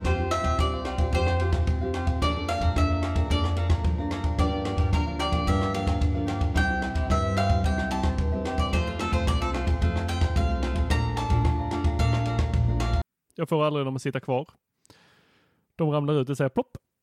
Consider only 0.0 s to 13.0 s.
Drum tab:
RD |x-xxx-xxx-xxx-xx|x-xxx-xxx-xxx-xx|x-xxx-xxx-xxx-xx|x-xxx-xxx-xxx-xx|
SD |r-r-r-r--r-r--r-|r-r-r-r--r-r--r-|r-r-r-r--r-r--r-|r-r-r-r--r-r--r-|
BD |o--oo--oo--oo--o|o--oo--oo--oo--o|o--oo--oo--oo--o|o--oo--oo--oo--o|

RD |x-xxx-xxx-xxx-xx|x-xxx-xxx-xxx-xx|
SD |r-r-r-r--r-r--r-|r-r-r-r--r-r--r-|
BD |o--oo--oo--oo--o|o--oo--oo--oo--o|